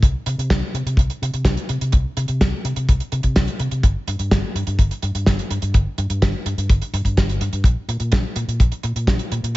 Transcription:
0.02 0.13 C2 medium
0.02 kick loud
0.02 closed hi-hat medium
0.26 0.37 C3 medium
0.26 closed hi-hat medium
0.38 0.49 C3 medium
0.38 closed hi-hat medium
0.50 0.60 C2 medium
0.50 kick loud
0.50 snare loud
0.50 closed hi-hat medium
0.74 0.84 C3 medium
0.74 closed hi-hat medium
0.86 0.96 C3 medium
0.86 closed hi-hat medium
0.97 1.08 C2 loud
0.97 kick loud
0.97 closed hi-hat medium
1.10 closed hi-hat soft
1.22 1.32 C3 medium
1.22 closed hi-hat medium
1.34 1.44 C3 medium
1.34 closed hi-hat medium
1.45 1.55 C2 medium
1.45 kick loud
1.45 snare loud
1.45 closed hi-hat medium
1.57 closed hi-hat soft
1.69 1.80 C3 medium
1.69 closed hi-hat medium
1.81 1.92 C3 medium
1.81 closed hi-hat medium
1.92 2.03 C2 medium
1.92 kick loud
1.92 closed hi-hat medium
2.17 2.27 C3 medium
2.17 closed hi-hat medium
2.28 2.39 C3 medium
2.28 closed hi-hat medium
2.41 2.51 C2 medium
2.41 kick loud
2.41 snare loud
2.41 closed hi-hat medium
2.65 2.75 C3 medium
2.65 closed hi-hat medium
2.76 2.87 C3 medium
2.76 closed hi-hat medium
2.89 2.99 C2 medium
2.89 kick loud
2.89 closed hi-hat medium
3.00 closed hi-hat soft
3.12 3.22 C3 medium
3.12 closed hi-hat medium
3.23 3.34 C3 medium
3.23 kick medium
3.23 closed hi-hat medium
3.36 3.46 C2 medium
3.36 kick loud
3.36 snare loud
3.36 closed hi-hat medium
3.48 closed hi-hat medium
3.60 3.70 C3 medium
3.60 closed hi-hat medium
3.71 3.82 C3 medium
3.71 closed hi-hat medium
3.83 3.94 G1 loud
3.83 kick loud
3.83 closed hi-hat medium
4.07 4.18 G2 medium
4.07 closed hi-hat medium
4.19 4.30 G2 medium
4.19 closed hi-hat medium
4.31 4.42 G1 medium
4.31 kick loud
4.31 snare loud
4.31 closed hi-hat medium
4.55 4.65 G2 medium
4.55 closed hi-hat medium
4.67 4.77 G2 medium
4.67 closed hi-hat medium
4.79 4.89 G1 medium
4.79 kick loud
4.79 closed hi-hat medium
4.91 closed hi-hat medium
5.02 5.13 G2 medium
5.02 closed hi-hat medium
5.15 5.25 G2 medium
5.15 closed hi-hat medium
5.26 5.37 G1 medium
5.26 kick loud
5.26 snare loud
5.26 closed hi-hat medium
5.39 closed hi-hat medium
5.50 5.61 G2 medium
5.50 closed hi-hat medium
5.62 5.73 G2 medium
5.62 closed hi-hat medium
5.74 5.84 G1 medium
5.74 kick loud
5.74 closed hi-hat medium
5.98 6.08 G2 medium
5.98 closed hi-hat medium
6.10 6.20 G2 medium
6.10 closed hi-hat medium
6.22 6.32 G1 medium
6.22 kick loud
6.22 snare loud
6.22 closed hi-hat medium
6.46 6.56 G2 medium
6.46 closed hi-hat medium
6.58 6.68 G2 medium
6.58 closed hi-hat medium
6.69 6.80 G1 medium
6.69 kick loud
6.69 closed hi-hat medium
6.82 closed hi-hat medium
6.93 7.03 G2 loud
6.93 closed hi-hat medium
7.05 7.15 G2 medium
7.05 kick medium
7.05 closed hi-hat medium
7.17 7.38 G1 medium
7.17 kick loud
7.17 snare loud
7.17 closed hi-hat medium
7.29 closed hi-hat medium
7.41 7.51 G2 loud
7.41 closed hi-hat medium
7.53 7.63 G2 medium
7.53 closed hi-hat medium
7.64 7.74 A#1 medium
7.64 kick loud
7.64 closed hi-hat medium
7.88 7.99 A#2 medium
7.88 closed hi-hat medium
8.00 8.10 A#2 medium
8.00 closed hi-hat medium
8.12 8.23 A#1 loud
8.12 kick loud
8.12 snare loud
8.12 closed hi-hat medium
8.36 8.46 A#2 medium
8.36 closed hi-hat medium
8.48 8.58 A#2 medium
8.48 closed hi-hat medium
8.60 8.70 A#1 loud
8.60 kick loud
8.60 closed hi-hat medium
8.72 closed hi-hat soft
8.83 8.94 A#2 medium
8.83 closed hi-hat medium
8.96 9.06 A#2 medium
8.96 closed hi-hat medium
9.07 9.18 A#1 medium
9.07 kick loud
9.07 snare loud
9.07 closed hi-hat medium
9.19 closed hi-hat medium
9.32 9.42 A#2 medium
9.32 closed hi-hat medium
9.43 9.53 A#2 medium
9.43 closed hi-hat medium

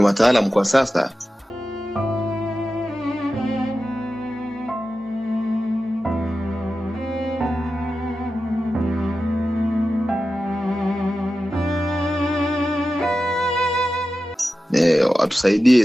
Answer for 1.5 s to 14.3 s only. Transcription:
1.50 1.91 A1 soft
1.50 1.98 F4 soft
1.50 1.92 E5 soft
1.50 1.92 A5 soft
1.95 3.29 G#1 soft
1.95 2.91 E4 soft
1.95 3.29 E5 soft
1.95 3.29 D6 soft
2.90 3.33 D4 soft
3.33 6.02 A1 soft
3.33 3.78 C4 soft
3.79 4.71 B3 soft
4.68 6.06 A3 soft
4.68 6.01 E5 soft
4.68 6.02 C6 soft
6.05 7.37 E2 soft
6.05 6.97 G3 soft
6.05 7.36 E5 soft
6.05 7.37 B5 soft
6.96 7.42 C4 medium
7.40 8.71 D#2 soft
7.40 8.33 B3 soft
7.40 8.71 F#5 soft
7.40 8.71 A5 soft
8.31 8.75 A3 medium
8.75 11.50 E2 soft
8.75 9.21 G3 medium
9.19 10.10 A3 medium
10.09 11.53 G3 medium
10.09 11.50 E5 soft
10.09 11.50 G5 soft
11.52 14.32 F2 soft
11.52 13.03 D4 medium
13.01 14.34 B4 medium
13.01 14.32 D5 soft
13.01 14.32 F5 soft

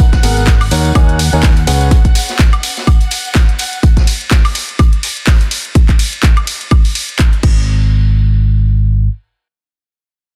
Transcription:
0.00 3.84 F#5 medium
0.12 kick medium
0.12 snare soft
0.12 closed hi-hat soft
0.23 0.69 G#1 loud
0.23 0.50 B3 medium
0.23 0.50 G#4 medium
0.23 0.50 A#4 medium
0.23 0.50 F#5 medium
0.23 closed hi-hat medium
0.23 open hi-hat loud
0.23 ride medium
0.23 tambourine medium
0.37 closed hi-hat soft
0.37 tambourine medium
0.47 kick loud
0.47 snare loud
0.47 clap loud
0.47 closed hi-hat loud
0.47 closed hi-hat medium
0.47 tambourine soft
0.61 open hi-hat medium
0.61 high woodblock medium
0.71 0.93 D#2 loud
0.71 0.89 D#4 medium
0.71 0.89 A#4 medium
0.71 0.89 C#5 medium
0.71 0.89 F#5 medium
0.71 closed hi-hat medium
0.71 open hi-hat loud
0.71 ride medium
0.71 tambourine medium
0.85 closed hi-hat soft
0.85 tambourine medium
0.95 1.30 D#2 loud
0.95 1.16 D#4 medium
0.95 1.16 A#4 medium
0.95 1.16 C#5 medium
0.95 1.16 G#5 medium
0.95 kick loud
0.95 closed hi-hat medium
0.95 high woodblock medium
1.09 closed hi-hat soft
1.19 closed hi-hat medium
1.19 open hi-hat loud
1.19 ride medium
1.19 tambourine loud
1.33 1.65 D#2 loud
1.33 1.48 D#4 medium
1.33 1.48 A#4 medium
1.33 1.48 C#5 medium
1.33 1.48 G#5 medium
1.33 closed hi-hat soft
1.33 tambourine soft
1.43 kick loud
1.43 snare loud
1.43 clap loud
1.43 closed hi-hat medium
1.43 open hi-hat medium
1.43 tambourine soft
1.56 closed hi-hat soft
1.67 1.91 C#2 loud
1.67 1.94 C#4 loud
1.67 1.94 G#4 medium
1.67 1.94 B4 medium
1.67 1.94 F#5 loud
1.67 closed hi-hat medium
1.67 open hi-hat loud
1.67 ride medium
1.67 tambourine medium
1.81 closed hi-hat soft
1.81 tambourine medium
1.91 kick loud
1.91 closed hi-hat medium
1.91 tambourine soft
2.05 kick medium
2.05 closed hi-hat soft
2.15 closed hi-hat medium
2.15 open hi-hat loud
2.15 ride medium
2.15 tambourine medium
2.28 snare medium
2.28 closed hi-hat soft
2.28 tambourine soft
2.39 kick loud
2.39 snare loud
2.39 clap loud
2.39 closed hi-hat medium
2.53 closed hi-hat soft
2.53 high woodblock medium
2.63 closed hi-hat medium
2.63 open hi-hat loud
2.63 ride medium
2.63 tambourine medium
2.77 snare soft
2.77 closed hi-hat soft
2.77 tambourine medium
2.87 kick loud
2.87 closed hi-hat medium
2.87 high woodblock medium
3.00 closed hi-hat soft
3.11 closed hi-hat medium
3.11 open hi-hat loud
3.11 ride medium
3.11 tambourine medium
3.25 closed hi-hat soft
3.25 tambourine soft
3.34 kick loud
3.34 snare loud
3.34 clap loud
3.34 closed hi-hat medium
3.34 tambourine soft
3.49 closed hi-hat soft
3.59 closed hi-hat medium
3.59 open hi-hat loud
3.59 ride medium
3.59 tambourine medium
3.73 closed hi-hat soft
3.73 tambourine soft
3.83 kick loud
3.83 closed hi-hat medium
3.97 kick medium
3.97 snare medium
3.97 closed hi-hat soft
4.07 closed hi-hat medium
4.07 open hi-hat loud
4.07 ride medium
4.21 closed hi-hat soft
4.31 kick loud
4.31 snare loud
4.31 clap loud
4.31 closed hi-hat medium
4.45 open hi-hat medium
4.45 high woodblock medium
4.55 closed hi-hat medium
4.55 open hi-hat loud
4.55 ride medium
4.69 closed hi-hat soft
4.79 kick loud
4.79 closed hi-hat medium
4.79 high woodblock medium
4.93 closed hi-hat soft
5.03 closed hi-hat medium
5.03 open hi-hat loud
5.03 ride medium
5.17 closed hi-hat soft
5.27 kick loud
5.27 snare loud
5.27 clap loud
5.27 closed hi-hat medium
5.27 open hi-hat medium
5.41 closed hi-hat soft
5.51 closed hi-hat medium
5.51 open hi-hat loud
5.51 ride medium
5.65 closed hi-hat soft
5.75 kick loud
5.75 closed hi-hat medium
5.89 kick medium
5.89 clap soft
5.89 closed hi-hat soft
5.99 open hi-hat loud
5.99 ride medium
6.13 closed hi-hat soft
6.23 kick loud
6.23 clap loud
6.23 closed hi-hat medium
6.37 closed hi-hat soft
6.37 high woodblock medium
6.47 open hi-hat loud
6.47 ride medium
6.61 closed hi-hat soft
6.71 kick loud
6.71 closed hi-hat medium
6.71 high woodblock medium
6.85 open hi-hat medium
6.95 open hi-hat loud
6.95 ride medium
7.09 closed hi-hat soft
7.19 kick loud
7.19 clap loud
7.19 closed hi-hat medium
7.33 closed hi-hat soft
7.43 9.07 G#1 loud
7.43 kick loud
7.43 crash medium

